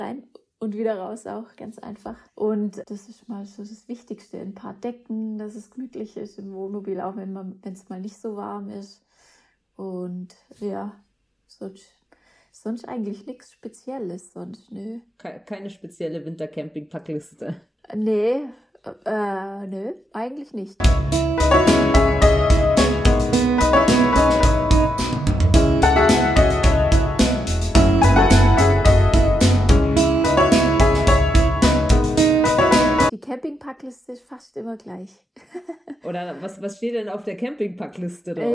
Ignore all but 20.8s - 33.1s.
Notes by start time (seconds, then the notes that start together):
Already playing: E4 C#5
20.84 C#2, kick, closed hi-hat
21.12 E4, closed hi-hat
21.38 C#2 D#4 B4, closed hi-hat
21.51 E4 F#4 C#5
21.66 C#2 E3 G#3 C#4 E4, snare, closed hi-hat, tambourine
21.94 C#2 C#4 G#4 E5, kick, closed hi-hat
22.22 C#2 G#4 D#5, kick, closed hi-hat
22.50 C#2 E4, kick, closed hi-hat
22.77 C#2 G#4 C#5, snare, closed hi-hat, tambourine
23.04 B1 D#3 G#3 B3, kick, closed hi-hat
23.20 closed hi-hat
23.33 B3, closed hi-hat
23.58 B1 D#4 B4, closed hi-hat
23.73 C#4 E4 C#5
23.88 B1 B3, snare, closed hi-hat, tambourine
24.13 B1 C#4 D#4 B4, closed hi-hat
24.30 snare
24.40 B1 B4, kick, closed hi-hat
24.45 D#4
24.71 B1 D#4, kick, closed hi-hat
24.98 B1, snare, tambourine
25.13 high tom
25.26 B1, mid tom
25.40 floor tom
25.54 C#2 E3 G#3 C#4 E4, kick, closed hi-hat
25.82 C#2 A4 F#5, closed hi-hat
25.96 F#4 G#4 E5
26.09 C#2 E4, snare, closed hi-hat, tambourine
26.36 C#2 C#4 F#4 D#5, kick, closed hi-hat
26.50 closed hi-hat
26.63 C#2 E4 C#5, kick, closed hi-hat
26.92 C#2 E4, kick, closed hi-hat
27.19 B1, snare, closed hi-hat, tambourine
27.47 E1, closed hi-hat
27.62 closed hi-hat
27.75 F#1 F#3 A3 C#4 E4, kick, closed hi-hat
28.02 F#1 B4 G#5, closed hi-hat
28.16 F#4 A4 F#5
28.30 F#1 E4, snare, closed hi-hat, tambourine
28.57 F#1 C#4 G#4 E5, closed hi-hat
28.85 F#1 F#4 D#5, kick, closed hi-hat
29.14 F#1 E4, kick, closed hi-hat
29.40 F#1, snare, closed hi-hat, tambourine
29.69 C#2 E3 G#3 C#4, kick, closed hi-hat
29.97 E4, closed hi-hat
30.24 C#2 D#4 B4, closed hi-hat
30.37 E4 F#4 C#5
30.52 C#2 E4, snare, closed hi-hat, tambourine
30.80 C#2 C#4 G#4 E5, kick, closed hi-hat
30.94 snare
31.07 C#2 E4 C#5, kick, closed hi-hat
31.34 C#2 E4, kick, closed hi-hat
31.62 C#2 D#4 B4, snare, closed hi-hat, tambourine
31.89 B1 D#3 G#3 B3, kick, closed hi-hat
32.04 closed hi-hat
32.17 D#4, closed hi-hat
32.44 B1 D#4 B4, closed hi-hat
32.58 E4 F#4 C#5
32.71 B1 D#4 B4, snare, closed hi-hat, tambourine
32.98 B1 C#4 D#4 B4, closed hi-hat